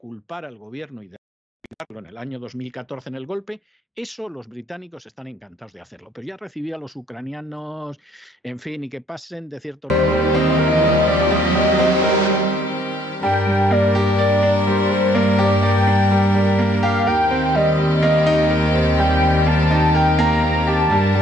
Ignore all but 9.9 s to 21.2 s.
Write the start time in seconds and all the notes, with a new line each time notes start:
Already playing: D#2 D#3 G3 C4 G4 C5, riser
10.11 G3
10.34 C4 D#5
10.59 A#4
10.71 D#5
10.83 G3
11.07 G3 D5
11.31 G3 D#5
11.55 G3
11.79 C4
12.03 A#4
13.23 G2 G3 D4 A#4 G5
13.47 G3
13.71 A#3 D5
13.95 G4
14.18 D5
14.43 D4
14.67 G3 C5
14.91 G3
15.15 A#3 D5
15.39 G4
15.63 D5 G5
15.87 D4
16.11 G3
16.35 G3
16.59 A#3
16.83 G4 F5
17.07 D#2 D#3 C4 G4 A#4 G5
17.31 C4
17.55 G3 D#5
17.79 G3
18.03 A#3 D#5
18.27 D#4
18.51 A#4
18.75 C4
18.99 G3 G5
19.23 G3
19.47 A#3 A5
19.71 D#4
19.95 A#4 G5
20.19 A#3 A#5
20.43 A#3
20.67 G4 A5
20.91 G2 G3 D4 A#4
21.15 G3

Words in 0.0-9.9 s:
culpar al gobierno y derribarlo en el año 2014 en el golpe, eso los británicos están encantados de hacerlo. Pero ya recibí a los ucranianos, en fin, y que pasen de cierto